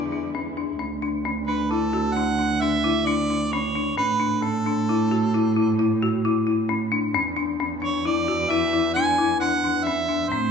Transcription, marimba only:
0.12 0.29 D4 soft
0.35 0.51 C#4 medium
0.57 0.74 D4 medium
0.79 0.96 C#4 medium
1.02 1.19 D4 medium
1.25 1.42 C#4 medium
1.48 1.64 D4 medium
1.71 1.87 E4 medium
1.93 2.10 F#4 medium
2.16 2.33 D4 medium
2.39 2.55 D4 medium
2.62 2.78 D4 medium
2.84 3.00 E4 medium
3.07 3.23 D4 medium
3.30 3.46 D4 medium
3.53 3.69 C#4 medium
3.75 3.92 D4 medium
3.98 4.14 C#4 medium
4.20 4.36 D4 medium
4.43 4.59 C#4 medium
4.66 4.82 D4 medium
4.89 5.05 E4 medium
5.11 5.28 F#4 medium
5.34 5.51 E4 medium
5.56 5.73 E4 medium
5.79 5.96 E4 medium
6.03 6.19 F#4 medium
6.25 6.41 E4 medium
6.47 6.63 E4 medium
6.69 6.86 C#4 medium
6.92 7.08 D4 medium
7.14 7.31 C#4 medium
7.37 7.53 D4 medium
7.60 7.76 C#4 medium
7.82 7.99 D4 medium
8.05 8.22 E4 medium
8.28 8.45 F#4 medium
8.51 8.67 E4 medium
8.73 8.90 E4 medium
8.96 9.13 D4 medium
9.18 9.35 E4 medium
9.41 9.58 D4 medium
9.64 9.81 D4 medium
9.87 10.03 C#4 medium
10.09 10.25 D4 medium
10.32 10.48 C4 medium

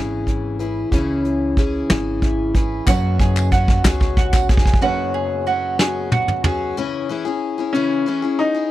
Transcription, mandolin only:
2.87 3.19 F#4 medium
3.20 3.51 G#4 medium
3.52 3.84 F#4 medium
3.85 4.17 G#4 medium
4.17 4.49 F#4 medium
4.49 4.82 G#4 medium
4.82 5.14 F#4 medium
5.14 5.46 G#4 medium
5.47 5.79 F#4 medium
5.79 6.11 G#4 medium
6.12 6.44 F#4 medium
6.44 6.76 G#4 medium

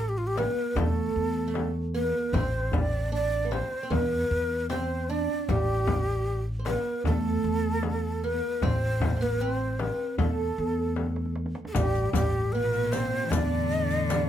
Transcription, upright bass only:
0.00 0.46 A1 medium
0.77 1.09 E2 medium
1.16 2.11 E2 medium
2.33 3.60 A1 medium
3.90 4.23 E2 medium
4.31 5.26 E2 medium
5.49 6.75 A1 loud
7.06 7.37 E2 medium
7.44 8.39 E2 medium
8.63 9.89 A1 loud
10.19 10.51 E2 medium
10.58 11.53 E2 medium
11.75 12.07 A1 medium
12.15 13.09 A1 medium
13.32 14.28 E2 medium

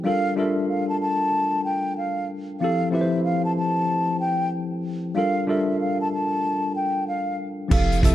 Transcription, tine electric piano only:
0.04 0.29 G3 medium
0.04 0.30 D4 medium
0.04 0.30 F4 medium
0.04 0.31 A4 medium
0.04 0.31 A#4 medium
0.36 1.28 G3 medium
0.36 1.28 D4 medium
0.36 1.29 F4 medium
0.36 1.29 A4 medium
0.36 1.30 A#4 medium
2.60 2.85 F3 medium
2.60 2.86 C4 medium
2.60 2.86 E4 medium
2.60 2.87 G4 medium
2.60 2.87 A4 medium
2.91 3.83 F3 medium
2.91 3.84 C4 medium
2.91 3.84 E4 medium
2.91 3.85 G4 medium
2.91 3.02 B4 medium
3.01 3.88 C5 medium
5.15 5.40 G3 medium
5.15 5.41 D4 medium
5.15 5.41 F4 medium
5.15 5.42 A4 medium
5.15 5.42 A#4 medium
5.47 6.39 G3 medium
5.47 6.39 D4 medium
5.47 6.40 F4 medium
5.47 6.40 A4 medium
5.47 6.41 A#4 medium
7.68 7.95 F3 medium
7.68 7.95 C4 medium
7.68 7.96 E4 medium
7.68 7.96 G4 medium
7.68 7.97 A4 medium
8.02 8.15 F3 medium
8.02 8.15 C4 medium
8.02 8.15 E4 medium
8.02 8.15 G4 medium
8.02 8.15 A4 medium

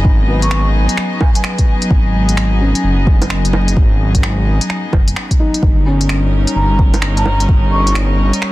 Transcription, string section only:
0.00 5.63 F#3 medium
0.00 5.63 B3 medium
0.00 5.63 D#4 medium
0.00 5.63 G#4 medium
0.00 5.63 D#5 medium
5.62 8.52 G3 medium
5.71 8.52 C#4 medium
5.71 8.52 D#4 medium
5.96 8.52 A#4 medium
6.65 8.52 D#5 medium

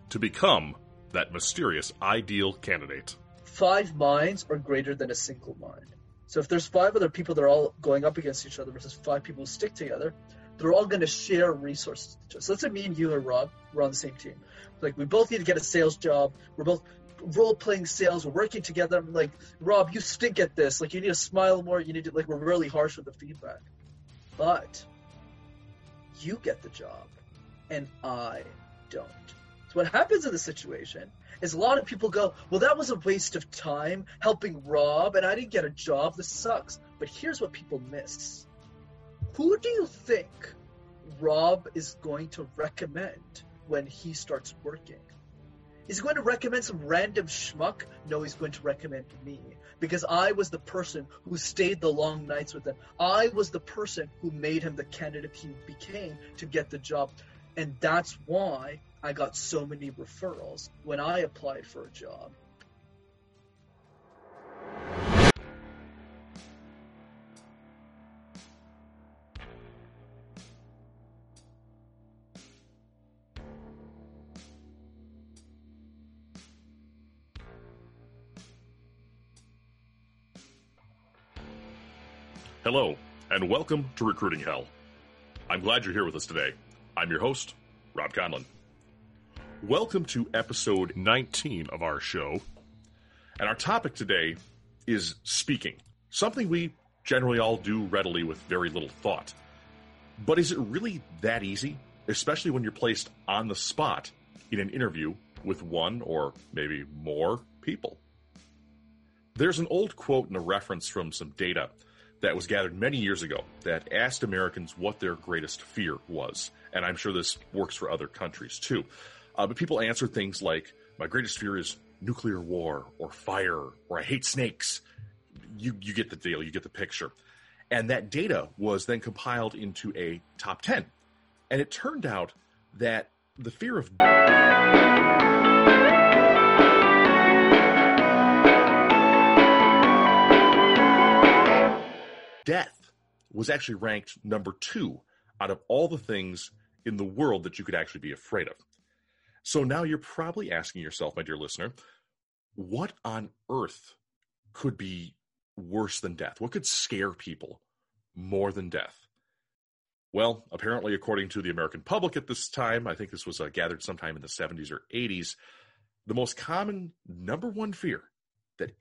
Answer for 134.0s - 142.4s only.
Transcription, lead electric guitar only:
134.05 134.28 E5 medium
134.28 134.50 C#5 loud
134.51 134.96 B4 loud
135.45 135.67 A4 medium
135.67 135.90 C5 medium
135.90 136.35 E5 medium
136.36 136.57 A4 medium
136.58 136.81 A4 medium
136.82 137.05 G4 medium
137.05 137.50 F#4 loud
138.90 139.13 A5 loud
139.14 139.36 A5 medium
139.37 139.82 B5 medium
139.83 140.06 C#6 loud
140.07 141.42 B5 loud

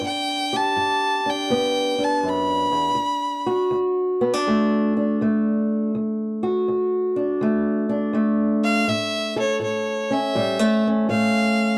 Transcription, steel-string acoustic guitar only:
0.00 0.71 G2 medium
0.00 1.26 D4 medium
0.53 2.96 G4 medium
0.77 1.45 G2 medium
1.26 1.98 D4 medium
1.50 2.19 G2 medium
1.50 2.95 B3 medium
1.98 4.21 D4 medium
2.23 2.71 F#2 medium
2.71 2.94 E2 medium
2.95 3.65 D2 medium
3.46 5.89 F#4 medium
3.71 4.40 D2 medium
4.21 4.34 B3 medium
4.34 4.94 D4 medium
4.47 5.15 D2 medium
4.47 5.22 A3 medium
4.97 5.91 D4 medium
5.21 5.89 D2 medium
5.21 7.42 A3 medium
5.95 6.62 D2 medium
6.43 8.85 F#4 medium
6.68 7.36 D2 medium
7.16 7.88 D4 medium
7.41 8.09 D2 medium
7.41 8.14 A3 medium
7.89 8.84 D4 medium
8.13 8.82 D2 medium
8.13 10.35 A3 medium
8.88 9.56 A2 medium
9.36 11.77 A4 medium
9.60 10.29 A2 medium
10.11 10.83 C#4 medium
10.35 11.03 A2 medium
10.35 10.59 G3 medium
10.59 11.08 A3 soft
10.87 11.77 C#4 medium
11.09 11.77 A2 medium
11.09 11.77 A3 medium

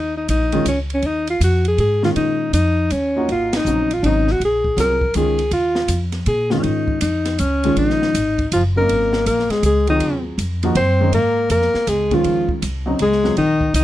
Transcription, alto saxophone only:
0.00 0.17 D#4 medium
0.17 0.29 D#4 medium
0.30 0.64 D#4 medium
0.68 0.79 C#4 medium
0.94 1.08 C#4 medium
1.06 1.29 D#4 medium
1.30 1.42 F4 medium
1.44 1.65 F#4 medium
1.68 1.79 G#4 medium
1.80 2.02 G#4 medium
2.05 2.10 F4 medium
2.16 2.51 D#4 medium
2.54 2.94 D#4 medium
2.93 3.29 C#4 medium
3.32 3.58 F4 medium
3.56 3.95 D#4 medium
3.93 4.01 F4 medium
4.03 4.07 D4 medium
4.03 4.33 D#4 medium
4.31 4.43 F#4 medium
4.45 4.78 G#4 medium
4.80 5.14 A#4 medium
5.17 5.51 G#4 medium
5.53 6.00 F4 medium
6.28 6.53 G#4 medium
6.51 6.59 F4 medium
6.59 6.65 C#4 medium
6.64 7.01 D#4 medium
7.01 7.41 D#4 medium
7.40 7.77 C#4 medium
7.78 8.48 D#4 medium
8.53 8.64 F4 medium
8.77 9.24 A#4 medium
9.27 9.53 A#4 medium
9.51 9.64 G#4 medium
9.66 9.87 G#4 medium
9.90 10.24 D#4 medium
10.77 11.11 C5 loud
11.14 11.49 A#4 loud
11.51 11.90 A#4 loud
11.89 12.16 G#4 medium
12.14 12.51 F4 medium
13.02 13.36 G#4 medium
13.38 13.72 D#4 medium
13.75 13.84 D#4 medium

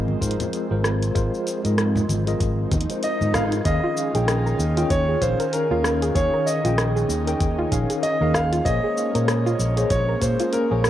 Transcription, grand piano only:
3.04 3.35 D#5 loud
3.34 3.41 F5 loud
3.65 4.94 D#5 loud
4.90 5.23 C#5 loud
5.22 5.51 C5 medium
5.53 6.11 A#4 medium
6.15 6.47 C#5 loud
6.46 7.67 D#5 medium
8.03 8.32 D#5 loud
8.34 8.66 F5 loud
8.65 9.94 D#5 loud
9.90 10.23 C#5 loud
10.22 10.54 C5 medium
10.53 10.90 A#4 medium

